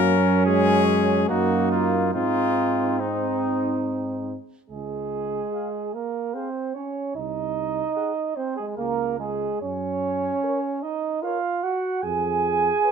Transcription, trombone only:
Already playing: A#3
0.46 C#4
1.29 A#3
2.13 C4
4.70 G#3
5.94 A#3
6.34 C4
6.76 C#4
7.16 D#4
8.37 C4
8.59 G#3
8.78 A#3
9.20 G#3
9.63 C#4
10.83 D#4
11.22 F4
11.63 F#4
12.03 G#4

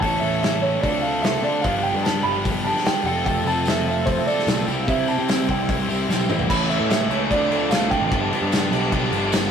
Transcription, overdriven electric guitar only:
0.02 E3 A3 C#4 A4
0.22 A3 C#4 A4
0.43 E3 A3 C#4 A4
0.82 F3 A3 D4 A4
1.02 A3 D4 A4
1.24 F3 A3 D4 A4
1.44 A3 D4 A4
1.64 F3 B3 D4 G4
1.86 B3 D4 G4
2.06 F3 B3 D4 G4
2.66 B3 D4 G4
2.87 F3 B3 D4 G4
3.06 F3 C4 F4 A4
3.26 F3 C4 F4 A4
3.47 C4 F4 A4
3.68 F3 C4 F4 A4
4.28 C4 F4 A4
4.47 F3 C4 F4 A4
4.67 G3 C4 E4 G4
4.88 G3 C4 E4 G4
5.08 C4 E4 G4
5.28 G3 C4 E4 G4
5.88 C4 E4 G4
6.08 G3 C4 E4 G4
6.29 C4 E4 G4
6.50 E3 A3 C#4
6.70 E3 A3 C#4
6.89 E3 A3 C#4
7.10 E3 A3 C#4
7.31 F3 A3 D4
7.51 F3 A3 D4
7.71 F3 A3 D4
7.92 F3 A3 D4
8.12 F3 B3 D4
8.32 F3 B3 D4
8.52 F3 B3 D4
8.72 F3 B3 D4
8.92 F3 B3 D4
9.11 F3 B3 D4
9.31 F3 B3 D4

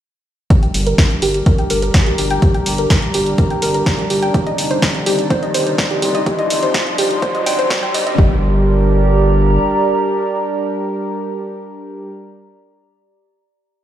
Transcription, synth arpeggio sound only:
0.50 G4
0.63 G5
0.87 A#4
1.22 G4
1.46 A#4
1.59 G5
1.70 A#4
1.83 A#4
2.07 G4
2.18 G4
2.31 G5
2.42 G4
2.55 G5
2.79 A#4
3.14 G4
3.38 A#4
3.51 G5
3.62 A#4
3.75 A#4
3.99 G4
4.10 G4
4.22 G5
4.34 G4
4.47 D#5
4.71 C5
5.06 G4
5.30 C5
5.42 D#5
5.54 C5
5.67 C5
5.91 G4
6.02 G4
6.14 D#5
6.26 G4
6.39 D#5
6.63 C5
6.98 G4
7.22 C5
7.35 D#5
7.46 G5
7.58 C5
7.83 G5
7.94 D#5
8.07 D#5
8.18 G4

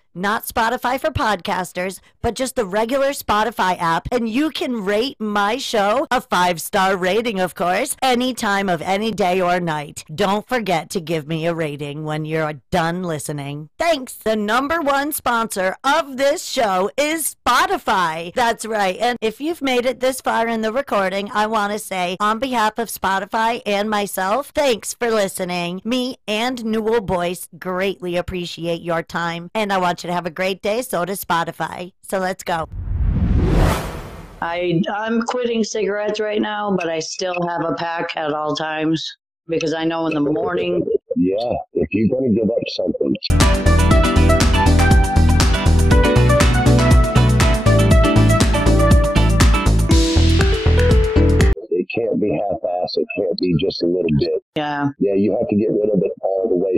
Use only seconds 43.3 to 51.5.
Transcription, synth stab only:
43.91 B3 D4 E4 G4 D5
44.04 B3 D4 E4 G4 D5
44.66 B3 D4 E4 G4 D5
45.91 B3 D4 F#4 A4 D5
46.04 B3 D4 F#4 A4 D5
46.66 B3 D4 F#4 A4 D5
47.66 A3 D4 E4 G4 D5
48.04 A3 D4 E4 G4 D5
48.66 A3 D4 E4 G4 D5
49.91 G3 D4 E4 B4
51.16 G3 D4 E4 B4

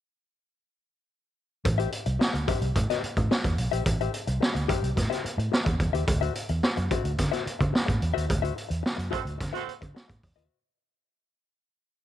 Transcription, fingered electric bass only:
1.66 A1
2.06 C2
2.34 D2
2.62 C2
2.76 A2
3.03 muted fingered electric bass stroke
3.17 A2
3.45 E2
3.58 B1
3.73 A#1
3.86 A1
4.27 C2
4.55 D2
4.83 C2
4.97 A2
5.25 muted fingered electric bass stroke
5.38 A2
5.66 E2
5.80 E2
5.94 D#2
6.08 D2
6.49 E2
6.77 F#2
7.04 D2
7.19 D3
7.46 muted fingered electric bass stroke
7.61 D3
7.88 A2
8.02 E2
8.16 D#2
8.30 D2
8.70 E2
8.98 F#2
9.25 D2
9.41 D3
9.68 muted fingered electric bass stroke
9.82 D3
10.10 A2
10.23 E2
10.36 D#2

